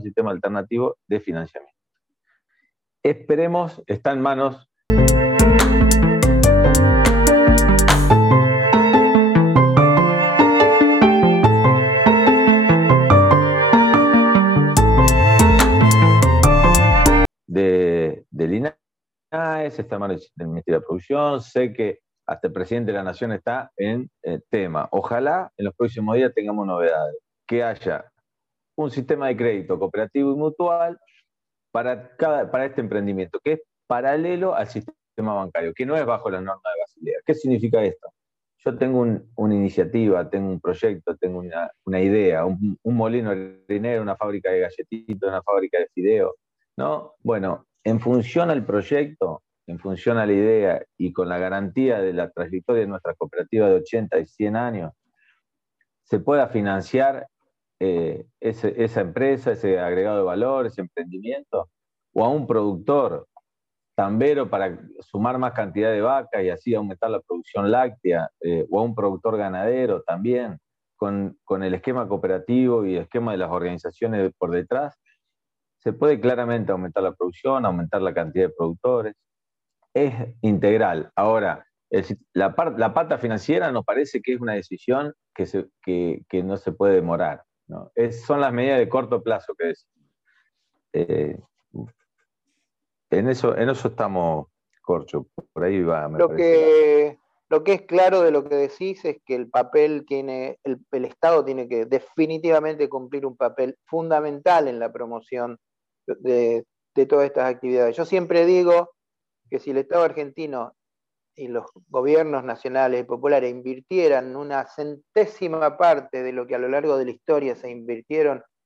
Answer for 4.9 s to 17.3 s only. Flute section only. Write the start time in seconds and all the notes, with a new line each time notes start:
Already playing: A4 C5 E5
6.43 G4 A#4 D5
8.10 A4 C5 E5
9.77 D4 D5 F5 A5
11.43 A4 C5 E5
13.10 G4 A#4 D5
14.77 A4 C5 E5
16.43 D4 D5 F5 A5